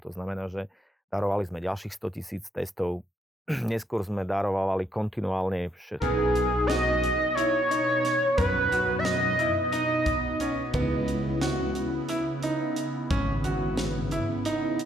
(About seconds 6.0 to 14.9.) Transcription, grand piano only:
6.02 6.41 B3 medium
6.70 7.09 F#4 medium
7.37 7.56 E4 medium
7.71 8.10 D#4 medium
8.38 8.58 B3 medium
8.72 9.11 F#4 medium
9.39 9.59 E4 medium
9.73 10.12 D#4 medium
10.41 10.60 C#4 medium
10.75 11.14 B3 medium
11.42 11.81 F#4 medium
12.09 12.29 E4 medium
12.43 12.83 D#4 medium
13.10 13.30 C#4 medium
13.44 13.84 F#4 medium
14.12 14.32 E4 medium
14.46 14.85 D#4 medium

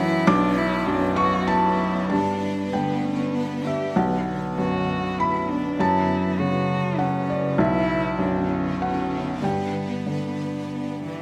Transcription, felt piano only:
0.00 0.24 F#2 loud
0.00 0.29 E3 medium
0.00 0.30 F#5 loud
0.00 0.30 A5 loud
0.27 2.06 B1 loud
0.27 1.13 D6 loud
0.87 2.10 F#2 medium
1.16 1.45 C#6 loud
1.48 2.06 A5 loud
2.10 3.93 G2 medium
2.10 2.69 A5 medium
2.73 3.97 D3 soft
2.73 3.62 G5 medium
3.67 3.95 E5 medium
3.96 5.75 B1 medium
3.96 5.16 F#5 medium
4.58 5.78 F#2 soft
5.20 5.76 B5 medium
5.80 7.55 F#2 medium
5.80 6.95 A5 medium
6.39 7.59 C#3 soft
6.99 7.27 F#5 medium
7.30 7.57 D5 medium
7.58 9.38 B1 medium
7.58 8.76 E5 medium
8.19 9.42 F#2 soft
8.82 9.39 F#5 medium
9.42 11.22 G2 medium
9.42 10.99 G5 medium
10.06 11.22 D3 soft

